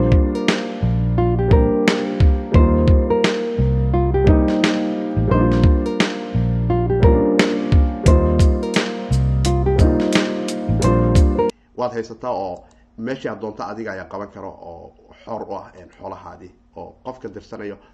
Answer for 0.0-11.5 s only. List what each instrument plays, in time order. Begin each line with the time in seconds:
Already playing: fingered electric bass A#1, upright piano G3 A#3 C4 D4 F4, nylon-string guitar C5
0.12 kick
0.35 nylon-string guitar A#4
0.48 snare
0.83 fingered electric bass A#1
1.18 nylon-string guitar F4
1.39 nylon-string guitar G4
1.48 upright piano G3 A#3 C4, kick
1.53 upright piano D4 G4, nylon-string guitar A#4
1.88 snare
2.20 kick
2.52 fingered electric bass D#2, upright piano G3 A#3 C4, nylon-string guitar C5, kick
2.56 upright piano D#4 F4
2.88 kick
3.10 nylon-string guitar A#4
3.24 snare
3.59 fingered electric bass C2
3.94 nylon-string guitar F4
4.14 nylon-string guitar G4
4.24 upright piano G3 A#3 C4, kick
4.28 nylon-string guitar D#4, upright piano D#4 G4
4.48 snare
4.64 snare
5.17 fingered electric bass A1
5.28 fingered electric bass A#1, upright piano G3 A#3 C4, nylon-string guitar C5
5.33 upright piano D4 D#4
5.41 upright piano F4
5.52 snare
5.64 kick
5.86 nylon-string guitar A#4
6.00 snare
6.35 fingered electric bass A#1
6.70 nylon-string guitar F4
6.90 nylon-string guitar G4
7.00 upright piano G3 A#3 C4, kick
7.04 upright piano C#4 F4, nylon-string guitar A#4
7.11 upright piano D4
7.39 snare
7.72 kick
8.03 fingered electric bass D#2, upright piano G3 A#3 C4, kick, closed hi-hat
8.08 upright piano D#4 F4, nylon-string guitar C5
8.39 kick, closed hi-hat, shaker
8.63 nylon-string guitar A#4
8.74 snare, closed hi-hat
9.11 fingered electric bass C2, shaker
9.45 nylon-string guitar F4, closed hi-hat
9.66 nylon-string guitar G4
9.76 upright piano G3 A#3 C4, kick, shaker
9.81 nylon-string guitar D#4, upright piano D#4 F4
10.00 snare
10.13 snare, closed hi-hat
10.48 closed hi-hat, shaker
10.69 fingered electric bass A1
10.79 fingered electric bass A#1, upright piano G3 A#3 C4, closed hi-hat
10.84 upright piano D4 F4, nylon-string guitar C5
11.15 kick, closed hi-hat, shaker
11.39 nylon-string guitar A#4